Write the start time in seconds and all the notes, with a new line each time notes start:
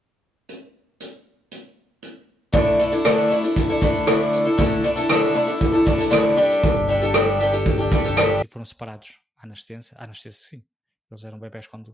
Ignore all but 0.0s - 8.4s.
0.49 closed hi-hat
1.00 closed hi-hat
1.51 closed hi-hat
2.03 closed hi-hat
2.53 D3 A3 D4 E4 A4, kick, closed hi-hat
2.79 A3 D4 E4 A4, closed hi-hat
2.92 D4 E4 A4, closed hi-hat
3.05 D3 A3 D4 E4 A4, cross-stick, closed hi-hat
3.30 A3 D4 E4 A4, closed hi-hat
3.43 D4 E4 A4, closed hi-hat
3.56 kick, closed hi-hat
3.69 D4 E4 A4
3.81 A3 D4 E4 A4, kick, closed hi-hat
3.95 closed hi-hat
4.07 D3 A3 D4 E4 A4, cross-stick, closed hi-hat
4.33 closed hi-hat
4.45 D4 E4 A4
4.58 D3 A3 D4 E4 A4, kick, closed hi-hat
4.84 A3 D4 E4 A4, closed hi-hat
4.96 D4 E4 A4, closed hi-hat
5.09 D3 A3 D4 E4 A4, cross-stick, closed hi-hat
5.34 A3 D4 E4 A4, closed hi-hat
5.47 D4 E4 A4, closed hi-hat
5.61 kick, closed hi-hat
5.72 D4 E4 A4
5.85 A3 D4 E4 A4, kick, closed hi-hat
5.98 D4 E4 A4, closed hi-hat
6.10 D3 A3 D4 E4 A4, cross-stick, closed hi-hat
6.36 G3 D4 G4 A4, closed hi-hat
6.51 closed hi-hat
6.63 G1, kick, closed hi-hat
6.87 G3 D4 G4 A4, closed hi-hat
7.01 D4 G4 A4, closed hi-hat
7.14 G3 D4 G4 A4, cross-stick, closed hi-hat
7.40 G3 D4 G4 A4, closed hi-hat
7.53 D4 G4 A4, closed hi-hat
7.66 kick, closed hi-hat
7.78 D4 G4 A4
7.91 G3 D4 G4 A4, kick, closed hi-hat
8.04 D4 G4 A4, closed hi-hat
8.17 G3 D4 G4 A4, cross-stick, closed hi-hat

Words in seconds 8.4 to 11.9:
e foram separados à nascença, à nascença sim, eles eram bebés quando,